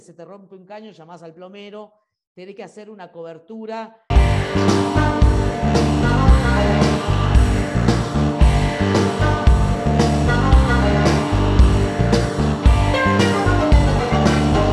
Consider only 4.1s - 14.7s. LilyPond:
<<
  \new Staff \with { instrumentName = "Sitar" } { \time 4/4 \key g \minor \tempo 4 = 113 r4. d'2 bes16 c'16~ | c'16 bes16 g2. r8 | r4. d'2 bes16 c'16~ | c'16 bes16 g2. r8 |
r8 c''8 bes'16 g'16 f'16 d'16 cis'16 c'16 bes16 g16 f8 <d g>8 | }
  \new Staff \with { instrumentName = "Overdriven electric guitar" } { \clef bass \time 4/4 \key g \minor <g, d g bes d' g'>1 | <g, d g bes d' g'>1 | <g, d g bes d' g'>1 | <g, d g bes d' g'>1 |
<g, d g bes d' g'>1 | }
  \new Staff \with { instrumentName = "Picked electric bass" } { \clef bass \time 4/4 \key g \minor g,,8 r16 g,8 r16 g,,16 r16 g,,8 r16 d,8. g,,8 | c,8. d,8 r16 g,,8 g,,8 r16 bes,,8 r16 d,16 r16 | g,,8 r16 g,8 r16 g,,16 r16 g,,8 r16 d,8. g,,8 | c,8. d,8 r16 g,,8 g,,8 r16 bes,,8 r16 d,16 r16 |
g,,8 r16 g,8 r16 g,,16 r16 g,,8 r16 d,8. g,,8 | }
  \new DrumStaff \with { instrumentName = "Drums" } \drummode { \time 4/4 <hho bd>8. sn16 <hho sn>4 <hho bd>4 <hho sn>4 | <hho bd>4 <hho sn>4 <hho bd>4 <hho sn>16 sn8. | <hho bd>4 <hho sn>4 <hho bd>4 <hho sn>16 sn8. | <hho bd>4 <hho sn>4 <hho bd>4 <hho sn>4 |
<hho bd>4 <hho sn>4 <hho bd>4 <hho sn>4 | }
>>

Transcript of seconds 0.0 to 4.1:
Se te rompe un caño, llamás al plomero, tenés que hacer una cobertura.